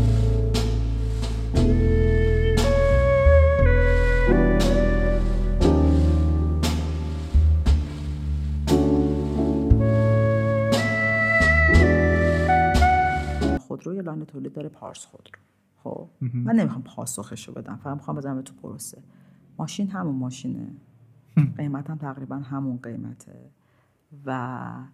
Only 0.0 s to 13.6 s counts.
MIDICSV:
0, 0, Header, 1, 5, 480
1, 0, Start_track
1, 0, Tempo, 1016949
1, 1690, Time_signature, 4, 2, 24, 8
1, 6406, End_track
2, 0, Start_track
2, 0, Title_t, "Clarinet"
2, 0, Program_c, 0, 71
2, 768, Note_on_c, 0, 69, 60
2, 1244, Note_on_c, 0, 73, 74
2, 1251, Note_off_c, 0, 69, 0
2, 1726, Note_on_c, 0, 71, 67
2, 1733, Note_off_c, 0, 73, 0
2, 2038, Note_on_c, 0, 74, 69
2, 2045, Note_off_c, 0, 71, 0
2, 2182, Note_off_c, 0, 74, 0
2, 2191, Note_on_c, 0, 74, 61
2, 2487, Note_off_c, 0, 74, 0
2, 4625, Note_on_c, 0, 73, 67
2, 5088, Note_on_c, 0, 76, 85
2, 5095, Note_off_c, 0, 73, 0
2, 5582, Note_on_c, 0, 74, 72
2, 5589, Note_off_c, 0, 76, 0
2, 5881, Note_off_c, 0, 74, 0
2, 5891, Note_on_c, 0, 78, 79
2, 6019, Note_off_c, 0, 78, 0
2, 6048, Note_on_c, 0, 78, 79
2, 6231, Note_off_c, 0, 78, 0
2, 6406, End_track
3, 0, Start_track
3, 0, Title_t, "Upright piano"
3, 0, Program_c, 1, 0
3, 0, Control_c, 1, 64, 127
3, 0, Note_on_c, 1, 49, 43
3, 0, Note_on_c, 1, 57, 40
3, 0, Note_on_c, 1, 59, 38
3, 0, Note_on_c, 1, 61, 43
3, 0, Note_on_c, 1, 69, 52
3, 718, Note_off_c, 1, 57, 0
3, 725, Note_off_c, 1, 59, 0
3, 725, Note_on_c, 1, 57, 39
3, 732, Note_on_c, 1, 59, 36
3, 739, Note_on_c, 1, 64, 41
3, 1688, Note_off_c, 1, 57, 0
3, 1692, Note_off_c, 1, 59, 0
3, 1695, Note_off_c, 1, 49, 0
3, 1695, Control_c, 1, 64, 0
3, 1696, Note_off_c, 1, 61, 0
3, 1696, Note_off_c, 1, 64, 0
3, 1699, Note_off_c, 1, 69, 0
3, 1777, Control_c, 1, 64, 127
3, 2016, Note_on_c, 1, 52, 52
3, 2021, Note_on_c, 1, 59, 48
3, 2022, Note_on_c, 1, 55, 45
3, 2025, Note_on_c, 1, 62, 44
3, 2026, Note_on_c, 1, 66, 54
3, 2645, Note_on_c, 1, 53, 52
3, 2651, Note_off_c, 1, 52, 0
3, 2651, Note_on_c, 1, 58, 44
3, 2654, Note_off_c, 1, 55, 0
3, 2654, Note_off_c, 1, 59, 0
3, 2656, Note_off_c, 1, 62, 0
3, 2656, Note_off_c, 1, 66, 0
3, 2658, Control_c, 1, 64, 0
3, 2658, Note_on_c, 1, 61, 49
3, 2665, Note_on_c, 1, 63, 48
3, 2666, Note_on_c, 1, 67, 55
3, 2737, Control_c, 1, 64, 127
3, 3612, Note_off_c, 1, 53, 0
3, 3615, Note_off_c, 1, 58, 0
3, 3619, Note_off_c, 1, 61, 0
3, 3621, Control_c, 1, 64, 0
3, 3622, Note_off_c, 1, 63, 0
3, 3623, Note_off_c, 1, 67, 0
3, 3697, Control_c, 1, 64, 127
3, 4103, Note_on_c, 1, 50, 51
3, 4105, Note_on_c, 1, 61, 47
3, 4107, Note_on_c, 1, 62, 45
3, 4108, Note_on_c, 1, 57, 47
3, 4111, Note_on_c, 1, 66, 54
3, 4408, Note_off_c, 1, 57, 0
3, 4415, Note_on_c, 1, 57, 39
3, 4418, Note_off_c, 1, 61, 0
3, 4425, Note_on_c, 1, 61, 34
3, 4430, Note_on_c, 1, 64, 43
3, 5515, Note_on_c, 1, 52, 52
3, 5530, Note_on_c, 1, 56, 47
3, 5534, Note_off_c, 1, 57, 0
3, 5538, Note_off_c, 1, 50, 0
3, 5539, Note_off_c, 1, 61, 0
3, 5540, Note_off_c, 1, 62, 0
3, 5540, Control_c, 1, 64, 0
3, 5541, Note_off_c, 1, 64, 0
3, 5542, Note_off_c, 1, 66, 0
3, 5545, Note_on_c, 1, 59, 46
3, 5552, Note_on_c, 1, 62, 47
3, 5567, Note_on_c, 1, 66, 61
3, 5622, Control_c, 1, 64, 127
3, 6322, Note_off_c, 1, 56, 0
3, 6329, Note_on_c, 1, 56, 39
3, 6334, Note_on_c, 1, 61, 39
3, 6342, Note_on_c, 1, 64, 45
3, 6406, Note_off_c, 1, 52, 0
3, 6406, Note_off_c, 1, 56, 0
3, 6406, Note_off_c, 1, 59, 0
3, 6406, Note_off_c, 1, 61, 0
3, 6406, Note_off_c, 1, 62, 0
3, 6406, Note_off_c, 1, 64, 0
3, 6406, Note_off_c, 1, 66, 0
3, 6406, End_track
4, 0, Start_track
4, 0, Title_t, "Upright bass"
4, 0, Program_c, 2, 32
4, 0, Note_on_c, 2, 33, 80
4, 712, Note_off_c, 2, 33, 0
4, 730, Note_on_c, 2, 28, 71
4, 1350, Note_off_c, 2, 28, 0
4, 1371, Note_on_c, 2, 35, 55
4, 1519, Note_off_c, 2, 35, 0
4, 1535, Note_on_c, 2, 39, 62
4, 1681, Note_off_c, 2, 39, 0
4, 1693, Note_on_c, 2, 28, 77
4, 2634, Note_off_c, 2, 28, 0
4, 2647, Note_on_c, 2, 39, 73
4, 3439, Note_off_c, 2, 39, 0
4, 3464, Note_on_c, 2, 39, 60
4, 3607, Note_off_c, 2, 39, 0
4, 3618, Note_on_c, 2, 38, 76
4, 4560, Note_off_c, 2, 38, 0
4, 4580, Note_on_c, 2, 45, 74
4, 5363, Note_off_c, 2, 45, 0
4, 5382, Note_on_c, 2, 39, 66
4, 5525, Note_off_c, 2, 39, 0
4, 5539, Note_on_c, 2, 40, 80
4, 5995, Note_off_c, 2, 40, 0
4, 6018, Note_on_c, 2, 38, 69
4, 6406, Note_off_c, 2, 38, 0
4, 6406, End_track
5, 0, Start_track
5, 0, Title_t, "Drums"
5, 255, Note_on_c, 9, 25, 38
5, 255, Note_on_c, 9, 38, 40
5, 255, Note_on_c, 9, 44, 48
5, 303, Note_off_c, 9, 38, 0
5, 303, Note_off_c, 9, 44, 0
5, 576, Note_on_c, 9, 38, 27
5, 624, Note_off_c, 9, 38, 0
5, 733, Note_off_c, 9, 25, 0
5, 733, Note_on_c, 9, 25, 39
5, 733, Note_on_c, 9, 38, 27
5, 780, Note_off_c, 9, 38, 0
5, 1213, Note_off_c, 9, 25, 0
5, 1213, Note_on_c, 9, 25, 39
5, 1213, Note_on_c, 9, 38, 45
5, 1213, Note_on_c, 9, 44, 56
5, 1260, Note_off_c, 9, 38, 0
5, 1260, Note_off_c, 9, 44, 0
5, 1688, Note_off_c, 9, 25, 0
5, 1688, Note_on_c, 9, 25, 33
5, 2169, Note_off_c, 9, 25, 0
5, 2169, Note_on_c, 9, 25, 36
5, 2169, Note_on_c, 9, 38, 43
5, 2169, Note_on_c, 9, 44, 50
5, 2216, Note_off_c, 9, 38, 0
5, 2216, Note_off_c, 9, 44, 0
5, 2647, Note_off_c, 9, 25, 0
5, 2647, Note_on_c, 9, 25, 29
5, 2647, Note_on_c, 9, 38, 27
5, 2695, Note_off_c, 9, 38, 0
5, 3129, Note_off_c, 9, 25, 0
5, 3129, Note_on_c, 9, 25, 34
5, 3129, Note_on_c, 9, 38, 47
5, 3129, Note_on_c, 9, 44, 60
5, 3176, Note_off_c, 9, 38, 0
5, 3176, Note_off_c, 9, 44, 0
5, 3615, Note_off_c, 9, 25, 0
5, 3615, Note_on_c, 9, 25, 30
5, 3615, Note_on_c, 9, 38, 26
5, 3662, Note_off_c, 9, 38, 0
5, 4094, Note_off_c, 9, 25, 0
5, 4094, Note_on_c, 9, 25, 35
5, 4094, Note_on_c, 9, 38, 40
5, 4094, Note_on_c, 9, 44, 49
5, 4141, Note_off_c, 9, 38, 0
5, 4141, Note_off_c, 9, 44, 0
5, 4576, Note_off_c, 9, 25, 0
5, 4576, Note_on_c, 9, 25, 30
5, 5060, Note_off_c, 9, 25, 0
5, 5060, Note_on_c, 9, 25, 34
5, 5060, Note_on_c, 9, 38, 43
5, 5060, Note_on_c, 9, 44, 59
5, 5107, Note_off_c, 9, 38, 0
5, 5107, Note_off_c, 9, 44, 0
5, 5381, Note_on_c, 9, 38, 26
5, 5428, Note_off_c, 9, 38, 0
5, 5538, Note_off_c, 9, 25, 0
5, 5538, Note_on_c, 9, 25, 35
5, 5538, Note_on_c, 9, 38, 29
5, 5585, Note_off_c, 9, 38, 0
5, 6014, Note_off_c, 9, 25, 0
5, 6014, Note_on_c, 9, 25, 33
5, 6014, Note_on_c, 9, 38, 46
5, 6014, Note_on_c, 9, 44, 42
5, 6061, Note_off_c, 9, 38, 0
5, 6061, Note_off_c, 9, 44, 0
5, 6330, Note_on_c, 9, 38, 28
5, 6378, Note_off_c, 9, 38, 0
5, 6406, Note_off_c, 9, 25, 0
5, 6406, End_track
0, 0, End_of_file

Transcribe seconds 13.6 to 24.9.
خودرو یه line تولید داره پارس خودرو خب. من نمی‌خوام پاسخش رو بدم فقط می‌خوام بزنم تو پروسه. ماشین همون ماشینه. قیمت هم تقریبا همون قیمته. و